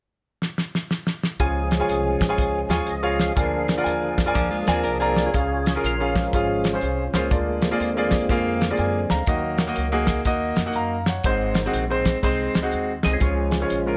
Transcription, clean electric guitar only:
4.35 F3 D4
4.51 G#3 F4
4.68 C4 G#4
4.84 D4 A#4
5.00 C4 G#4

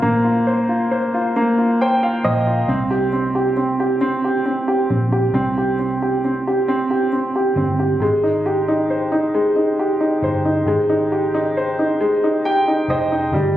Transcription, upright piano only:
Already playing: A#3 F4 C5
0.02 A#3
0.24 F4
0.47 C5
0.69 F4
0.91 C5
1.14 F4
1.36 A#3
1.58 F4
1.81 C5 G5
2.03 F4 F5
2.24 C5 D#5
2.47 F4
2.68 C4
2.91 G4
3.13 C4
3.35 G4
3.57 C4
3.80 G4
4.01 C4
4.24 G4
4.46 C4
4.68 G4
4.90 C4
5.12 G4
5.34 C4
5.58 G4
5.79 C4
6.02 G4
6.25 C4
6.47 G4
6.68 C4
6.91 G4
7.13 C4
7.36 G4
7.57 C4
7.79 G4
8.02 G#3
8.23 D#4
8.46 G4
8.68 D#4
8.90 C5
9.12 D#4
9.35 G#3
9.56 D#4
9.79 G4
10.01 D#4
10.24 C5
10.45 D#4
10.68 G#3
10.89 D#4
11.12 G4
11.34 D#4
11.57 C5
11.79 D#4
12.01 G#3
12.24 D#4
12.45 G4 G5
12.68 D#4
12.90 C5 D#5
13.12 D#4
13.34 G3

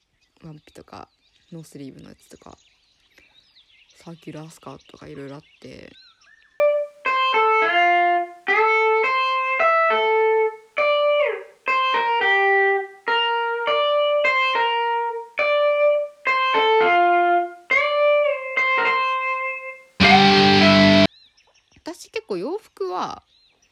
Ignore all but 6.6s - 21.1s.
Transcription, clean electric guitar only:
Already playing: D5
7.06 C5
7.34 A4
7.62 F4
8.48 A4
9.04 C5
9.60 E5
9.90 A4
10.78 D5
11.68 C5
11.94 A#4
12.21 G4
13.08 A#4
13.67 D5
14.25 C5
14.55 A#4
15.39 D5
16.27 C5
16.54 A4
16.81 F4
17.71 D5
18.31 C5
18.57 C5
18.78 A#4
18.85 C5
20.03 G4 G5
20.61 E4 E5

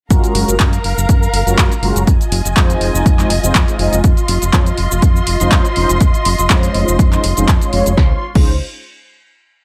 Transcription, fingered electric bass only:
0.10 F#2
0.35 F#1
0.48 F#1
0.60 F#2
0.84 F#1
0.97 F#1
1.09 F#2
1.33 F#1
1.46 F#1
1.58 F#2
1.82 F#1
1.95 F#1
2.07 F2
2.32 F1
2.45 F1
2.56 F2
2.81 F1
2.94 F1
3.06 F2
3.30 F1
3.43 F1
3.55 F2
3.79 F1
3.92 F1
4.04 F2
4.29 F1
4.42 F1
4.53 F2
4.78 F1
4.91 F1
5.02 F2
5.27 F1
5.41 F1
5.51 F2
5.76 F1
5.89 F1
6.01 F2
6.26 F1
6.39 F1
6.50 F2
6.75 F1
6.88 F1
6.99 F2
7.24 F1
7.38 F1
7.48 F2
7.73 F1
7.86 F1
7.97 C#2
8.35 C#2

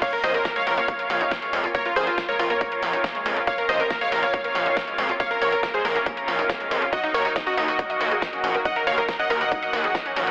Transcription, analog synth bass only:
0.24 A#1
0.67 A#1
1.10 A#1
1.53 F2
1.96 A#1
2.39 A#1
2.83 A#1
3.26 F2
3.69 A#1
4.12 A#1
4.55 A#1
4.98 F2
5.42 A#1
5.85 A#1
6.28 A#1
6.71 F2
7.14 D#2
7.57 D#2
8.01 D#2
8.44 A#1
8.87 D#2
9.30 D#2
9.73 D#2
10.16 A#1

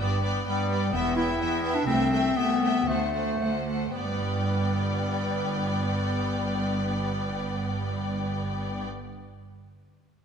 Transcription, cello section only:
0.00 G2
0.46 G2
0.93 E2
1.39 E2
1.86 C2
2.35 C2
2.86 D2
3.39 D2
3.96 G2

